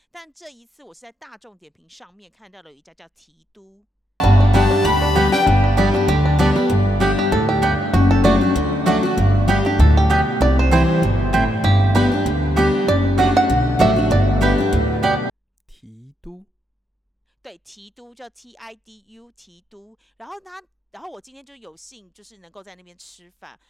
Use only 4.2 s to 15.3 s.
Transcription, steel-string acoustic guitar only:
4.24 4.82 G2 medium
4.54 4.70 G3 medium
4.54 4.71 B3 medium
4.54 4.71 D4 medium
4.54 4.70 G4 medium
4.71 4.85 D4 soft
4.71 4.84 G4 medium
4.85 5.44 D3 medium
5.16 5.32 G3 medium
5.16 5.33 B3 medium
5.16 5.33 D4 medium
5.16 5.31 G4 medium
5.32 5.47 D4 medium
5.32 5.46 G4 medium
5.47 6.06 G2 medium
5.77 5.94 D3 medium
5.77 5.94 G3 medium
5.77 5.94 B3 medium
5.77 5.93 G4 medium
5.94 6.09 B3 medium
5.94 6.08 G4 medium
6.08 6.37 D3 medium
6.39 6.55 D3 medium
6.39 6.56 G3 medium
6.39 6.56 B3 medium
6.39 6.54 G4 medium
6.56 6.70 B3 soft
6.56 6.69 G4 medium
6.70 7.29 G2 medium
7.00 7.30 G3 medium
7.00 7.31 B3 medium
7.00 7.31 D4 medium
7.00 7.31 G4 medium
7.32 7.62 A2 medium
7.63 7.92 G2 medium
7.94 8.53 F#2 medium
8.24 8.41 F#3 medium
8.24 8.41 A3 medium
8.24 8.41 D4 medium
8.24 8.40 F#4 medium
8.41 8.56 D4 soft
8.41 8.55 F#4 medium
8.56 9.15 D3 medium
8.86 9.03 F#3 medium
8.86 9.03 A3 medium
8.86 9.03 D4 loud
8.86 9.02 F#4 medium
9.03 9.18 D4 medium
9.03 9.17 F#4 medium
9.18 9.76 G2 medium
9.48 9.64 G3 medium
9.48 9.65 B3 medium
9.48 9.65 D4 medium
9.48 9.64 G4 medium
9.65 9.79 D4 medium
9.65 9.78 G4 medium
9.79 10.09 A2 loud
10.10 10.40 B2 medium
10.41 11.00 C3 medium
10.71 11.01 E3 medium
10.71 11.01 G3 medium
10.71 11.02 C4 medium
10.71 11.02 E4 medium
11.03 11.32 B2 medium
11.34 11.63 A2 medium
11.64 12.23 G2 medium
11.95 12.11 G3 medium
11.95 12.12 B3 medium
11.95 12.12 D4 medium
11.95 12.10 G4 medium
12.12 12.26 D4 medium
12.12 12.25 G4 medium
12.26 12.85 D3 medium
12.57 12.86 G3 medium
12.57 12.87 B3 medium
12.57 12.87 D4 medium
12.57 12.87 G4 medium
12.88 13.47 F#2 medium
13.18 13.48 F#3 medium
13.18 13.48 A3 medium
13.18 13.48 D4 medium
13.18 13.49 F#4 medium
13.50 14.08 D3 loud
13.79 13.96 F#3 medium
13.79 13.96 A3 medium
13.79 13.97 D4 medium
13.79 13.95 F#4 medium
13.96 14.11 D4 medium
13.96 14.10 F#4 medium
14.11 14.70 G2 medium
14.41 14.58 G3 medium
14.41 14.58 B3 medium
14.41 14.58 D4 medium
14.41 14.57 G4 medium
14.58 14.73 D4 medium
14.58 14.72 G4 medium
14.73 15.02 A2 medium
15.03 15.30 B2 medium

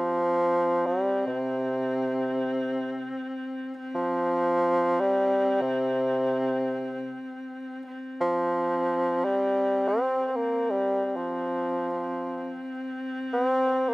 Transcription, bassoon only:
0.00 0.88 F3 medium
0.86 1.26 G3 medium
1.27 3.13 C3 medium
3.95 5.02 F3 medium
5.00 5.63 G3 medium
5.61 7.18 C3 medium
8.21 9.26 F3 medium
9.25 9.89 G3 medium
9.88 10.26 C4 medium
10.26 10.37 C4 medium
10.36 10.72 A#3 medium
10.70 11.05 G3 medium
11.05 11.18 G3 medium
11.16 12.59 F3 medium
13.33 13.90 C4 medium
13.88 13.94 A#3 medium

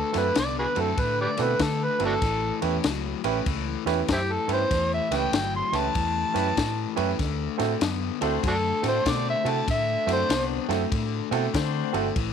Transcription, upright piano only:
0.13 0.24 C4 medium
0.13 0.25 E4 medium
0.13 0.25 F#4 medium
0.13 0.25 A4 medium
0.76 0.87 C4 medium
0.76 0.87 E4 medium
0.76 0.87 F#4 medium
0.76 0.87 A4 medium
1.38 1.49 C4 medium
1.38 1.49 E4 medium
1.38 1.50 F#4 medium
1.38 1.50 A4 medium
1.99 2.11 C4 medium
1.99 2.11 E4 medium
1.99 2.11 F#4 medium
1.99 2.11 A4 medium
2.61 2.73 C#4 medium
2.61 2.73 E4 medium
2.61 2.73 G4 medium
2.61 2.73 B4 medium
3.24 3.36 C#4 medium
3.24 3.35 E4 medium
3.24 3.35 G4 medium
3.24 3.36 B4 medium
3.86 3.97 C#4 medium
3.86 3.97 E4 medium
3.86 3.98 G4 medium
3.86 3.98 B4 loud
4.47 4.59 C#4 medium
4.47 4.60 E4 medium
4.47 4.60 G4 medium
4.47 4.60 B4 medium
5.11 5.22 C#4 medium
5.11 5.22 E4 medium
5.11 5.22 G4 medium
5.11 5.22 B4 medium
5.72 5.84 C#4 medium
5.72 5.84 E4 medium
5.72 5.84 G4 medium
5.72 5.84 B4 medium
6.34 6.46 C#4 medium
6.34 6.46 E4 medium
6.34 6.46 G4 medium
6.34 6.46 B4 medium
6.96 7.08 C#4 medium
6.96 7.08 E4 medium
6.96 7.08 G4 medium
6.96 7.08 B4 medium
7.58 7.70 C4 medium
7.58 7.70 E4 medium
7.58 7.70 F#4 medium
7.58 7.70 A4 medium
8.21 8.32 C4 medium
8.21 8.32 E4 medium
8.21 8.33 F#4 medium
8.21 8.33 A4 medium
8.82 8.94 C4 medium
8.82 8.94 E4 medium
8.82 8.95 F#4 medium
8.82 8.95 A4 medium
9.44 9.56 C4 medium
9.44 9.56 E4 medium
9.44 9.56 F#4 medium
9.44 9.57 A4 medium
10.06 10.18 C4 medium
10.06 10.18 E4 medium
10.06 10.18 F#4 medium
10.06 10.19 A4 medium
10.69 10.80 C4 medium
10.69 10.80 E4 medium
10.69 10.80 F#4 medium
10.69 10.81 A4 medium
11.31 11.43 C4 loud
11.31 11.43 E4 medium
11.31 11.43 F#4 medium
11.31 11.43 A4 loud
11.93 12.05 C4 medium
11.93 12.05 E4 medium
11.93 12.05 F#4 medium
11.93 12.05 A4 loud

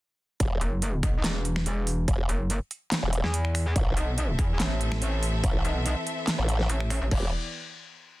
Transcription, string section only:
3.76 7.08 E3 medium
3.76 7.08 C4 medium
3.76 7.08 A4 medium
3.76 7.08 E5 medium
7.11 7.31 E3 medium
7.11 7.31 B3 medium
7.11 7.31 G4 medium
7.11 7.31 D5 medium

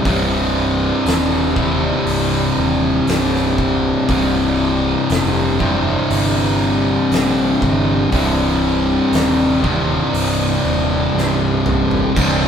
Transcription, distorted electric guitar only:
0.04 1.58 C2 medium
0.04 1.54 G2 loud
0.04 1.55 C3 loud
1.55 4.07 C2 medium
1.55 4.06 G2 medium
1.55 4.11 C3 medium
4.07 5.62 C2 medium
4.07 5.57 G2 medium
4.07 5.58 C3 loud
5.59 8.10 C2 medium
5.59 8.10 G2 medium
5.59 8.14 C3 medium
8.11 9.60 C2 medium
8.11 9.61 G2 medium
8.11 9.61 C3 loud
9.62 12.14 C2 medium
9.62 12.13 G2 medium
9.62 12.12 C3 medium
12.15 12.48 C2 medium
12.15 12.48 G2 medium
12.15 12.48 C3 medium

